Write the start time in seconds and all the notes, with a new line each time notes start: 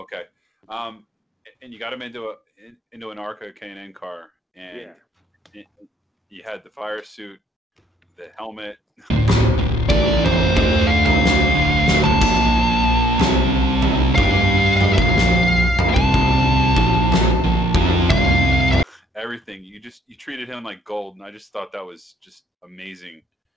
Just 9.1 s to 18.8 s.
9.10 D1 D2 A2
9.28 snare, floor tom
9.58 D1 D2 A2
9.89 A1 A2 E3 A3 D5, kick, floor tom
10.25 C5, floor tom, mid tom
10.56 D2 D3 A3 D4, kick, mid tom
10.87 F5
11.06 F5, floor tom
11.25 snare
11.54 D1 D2 A2 D3
11.88 snare
12.04 A5, floor tom
12.21 A#1 A#2 F3 A#3, kick, floor tom, splash
13.19 C2 C3 G3 C4, snare, floor tom
13.82 floor tom
14.15 G2 G3 D4 G4 F5, kick, floor tom, mid tom
14.77 F5, mid tom
14.94 A#2 F5, kick, floor tom
14.98 A#1 F3
15.16 A#1 A#2 F3, snare
15.79 floor tom, mid tom
15.94 C2 C3 G3 C4 A5, kick
16.14 kick, floor tom
16.76 A#1 A#2 F3, kick
16.94 A#1 A#2 F3
17.12 snare, floor tom
17.44 A#1 A#2 F3
17.74 F2 F3 C4 F4, kick, floor tom
18.10 C2 C3 G3 C4 F5, kick, floor tom, mid tom
18.72 F5, mid tom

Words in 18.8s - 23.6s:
everything. You just you treated him like gold, and I just thought that was just amazing